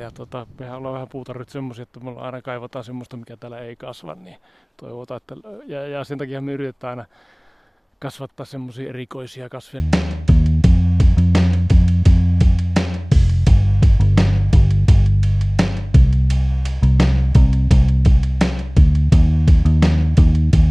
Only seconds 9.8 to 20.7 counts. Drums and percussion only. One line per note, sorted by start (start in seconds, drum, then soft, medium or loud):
9.93 snare loud
9.93 ride medium
10.11 ride soft
10.28 kick medium
10.28 ride medium
10.46 ride soft
10.64 kick loud
10.64 ride medium
11.00 kick medium
11.00 ride medium
11.18 ride soft
11.35 snare loud
11.35 ride medium
11.53 ride soft
11.70 kick loud
11.70 ride medium
11.88 ride soft
12.05 kick medium
12.05 ride medium
12.41 kick medium
12.41 ride medium
12.59 ride medium
12.76 snare loud
12.76 ride medium
12.94 ride soft
13.12 kick medium
13.12 open hi-hat medium
13.12 ride medium
13.29 ride soft
13.47 kick loud
13.47 ride medium
13.82 kick medium
13.82 ride medium
14.01 ride soft
14.17 snare loud
14.17 ride medium
14.53 kick loud
14.53 ride medium
14.71 ride soft
14.88 kick medium
14.88 ride medium
15.06 ride soft
15.23 ride medium
15.41 ride medium
15.59 snare loud
15.59 ride medium
15.77 ride soft
15.94 kick loud
15.94 ride medium
16.13 ride soft
16.30 ride medium
16.65 ride medium
16.83 ride soft
17.00 snare loud
17.00 ride medium
17.35 kick loud
17.35 ride medium
17.53 ride soft
17.71 kick medium
17.71 ride medium
17.88 ride soft
18.05 kick medium
18.05 ride medium
18.23 ride medium
18.41 snare loud
18.41 ride medium
18.59 ride soft
18.77 kick medium
18.77 ride medium
18.95 ride soft
19.12 kick loud
19.12 ride medium
19.48 kick medium
19.48 ride medium
19.66 ride soft
19.82 snare loud
19.82 ride medium
20.17 kick loud
20.17 ride medium
20.35 ride soft
20.53 kick medium
20.53 ride medium